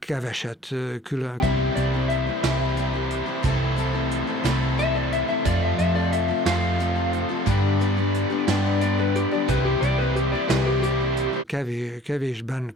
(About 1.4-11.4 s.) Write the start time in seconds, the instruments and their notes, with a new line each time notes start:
1.42 picked electric bass C2, steel-string acoustic guitar C3 G3 C4 E4 G4, overdriven electric guitar E3, tonewheel organ G4 C5 E5 C6, electric slide guitar E5, kick, closed hi-hat
1.75 picked electric bass C2, steel-string acoustic guitar G3 C4 E4 G4, electric slide guitar D5, closed hi-hat
1.94 steel-string acoustic guitar C4 E4 G4
2.08 electric slide guitar E5, closed hi-hat
2.27 steel-string acoustic guitar C4 E4 G4
2.43 picked electric bass C2, steel-string acoustic guitar C3 G3 C4 E4 G4, overdriven electric guitar E3, snare, closed hi-hat
2.76 steel-string acoustic guitar G3 C4 E4 G4, closed hi-hat
2.93 steel-string acoustic guitar C4 E4 G4
3.10 closed hi-hat
3.26 steel-string acoustic guitar C4 E4 G4
3.43 picked electric bass C2, steel-string acoustic guitar C3 A3 C4 E4 A4, overdriven electric guitar E3, tonewheel organ A4 E5, kick, closed hi-hat
3.76 steel-string acoustic guitar A3 C4 E4 A4, closed hi-hat
3.93 steel-string acoustic guitar C4 E4 A4
4.11 closed hi-hat
4.27 steel-string acoustic guitar C4 E4 A4
4.44 picked electric bass C2, steel-string acoustic guitar C3 A3 C4 E4 A4, overdriven electric guitar E3, snare, closed hi-hat
4.78 steel-string acoustic guitar A3 C4 E4 A4, electric slide guitar E5, closed hi-hat
4.95 steel-string acoustic guitar C4 E4 A4, electric slide guitar D5
5.12 electric slide guitar E5, closed hi-hat
5.28 steel-string acoustic guitar C4 E4 A4, electric slide guitar E5
5.44 overdriven electric guitar F2 C3 A3, picked electric bass F2, steel-string acoustic guitar F3 C4 F4 A4, tonewheel organ F4, electric slide guitar D5, kick, closed hi-hat
5.63 electric slide guitar E5
5.78 picked electric bass F2, steel-string acoustic guitar F3 C4 F4 A4, electric slide guitar E5, closed hi-hat
5.95 steel-string acoustic guitar C4 F4 A4, electric slide guitar D5
6.12 electric slide guitar E5, closed hi-hat
6.28 steel-string acoustic guitar C4 F4 A4
6.46 picked electric bass F2, overdriven electric guitar F2 C3 A3, steel-string acoustic guitar F3 C4 F4 A4, electric slide guitar F5, snare, closed hi-hat
6.79 steel-string acoustic guitar F3 C4 F4 A4, closed hi-hat
6.95 steel-string acoustic guitar C4 F4 A4
7.13 closed hi-hat
7.29 steel-string acoustic guitar C4 F4 A4
7.46 steel-string acoustic guitar G2 D3 G3 B3 D4 G4, picked electric bass G2, tonewheel organ G4 B4 D5 B5, kick, closed hi-hat
7.80 steel-string acoustic guitar G3 B3 D4 G4, closed hi-hat
7.97 steel-string acoustic guitar G3 B3 D4 G4
8.14 closed hi-hat
8.30 steel-string acoustic guitar G3 B3 D4 G4
8.48 picked electric bass G2, steel-string acoustic guitar G2 D3 G3 B3 D4 G4, snare, closed hi-hat
8.81 steel-string acoustic guitar G3 B3 D4 G4, electric slide guitar D5, closed hi-hat
8.98 steel-string acoustic guitar G3 B3 D4 G4, electric slide guitar B4
9.15 electric slide guitar G4, closed hi-hat
9.31 steel-string acoustic guitar G3 B3 D4 G4, electric slide guitar D5
9.48 picked electric bass C2, steel-string acoustic guitar C3 G3 C4 E4 G4, overdriven electric guitar E3, electric slide guitar B4, tonewheel organ C5 E5 C6, kick, closed hi-hat
9.65 electric slide guitar G4
9.81 picked electric bass C2, steel-string acoustic guitar G3 C4 E4 G4, electric slide guitar D5, closed hi-hat
9.98 steel-string acoustic guitar C4 E4 G4, electric slide guitar B4
10.16 electric slide guitar G4, closed hi-hat
10.32 steel-string acoustic guitar C4 E4 G4, electric slide guitar D5
10.49 picked electric bass C2, steel-string acoustic guitar C3 G3 C4 E4 G4, overdriven electric guitar E3, electric slide guitar B4, snare, closed hi-hat
10.66 electric slide guitar G4
10.82 steel-string acoustic guitar G3 C4 E4 G4, electric slide guitar G4, closed hi-hat
11.00 steel-string acoustic guitar C4 E4 G4
11.17 closed hi-hat
11.33 steel-string acoustic guitar C4 E4 G4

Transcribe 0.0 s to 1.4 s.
keveset, külön,